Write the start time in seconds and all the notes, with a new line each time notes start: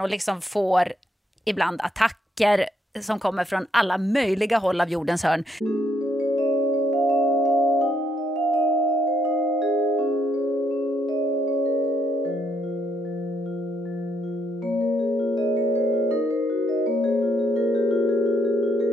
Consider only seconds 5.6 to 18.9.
5.65 C#4 D#4 F4 G#4
6.01 C#5
6.20 C#5
6.38 C#4 D#5
6.74 C#5
6.93 F5
7.10 C#4 D#5
7.45 C#5 F5
7.81 D#4 C5 G5
8.18 D#5
8.36 F5
8.54 D#4 D#5
8.89 D#5
9.07 C5
9.25 D#4 C5
9.62 G#4 D#5
9.98 C#4 F4 C5
10.34 C#5
10.71 C#4
11.09 C#5 D#5
11.47 C#4 C#5
11.66 A#4
11.84 C#5
12.25 F3 F4 A#4 C5
12.63 F4
13.05 F3
13.46 F4
13.85 F3
14.23 F4
14.62 A#3 C#5
14.81 A#4
14.99 G#4
15.19 F4
15.37 G#4 D#5
15.56 A#4 C#5
15.75 G#4 C5
15.93 F4
16.11 D#4 A#4
16.31 A#4 C5
16.50 F#4
16.68 A#4 D#5
16.86 A#3 C#5
17.04 G#4 C5
17.22 F4
17.39 G#4
17.56 F4 A#4
17.74 G4 G#4
17.91 F4
18.09 G#4
18.26 F4
18.45 G#4
18.63 F4
18.80 G#4 A#4